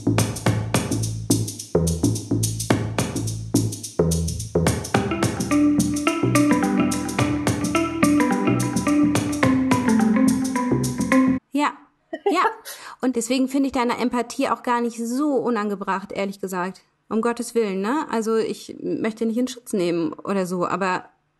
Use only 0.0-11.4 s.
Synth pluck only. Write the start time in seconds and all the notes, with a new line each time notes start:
4.94 G3
5.11 E4
5.51 D4
6.07 E4
6.35 D4
6.51 B3
6.63 G3
6.80 E4
7.19 D4
7.75 E4
8.03 D4
8.20 B3
8.31 G3
8.47 E4
8.87 D4
9.43 C4
9.71 B3
9.88 A3
9.99 G3
10.16 C4
10.56 B3
11.12 C4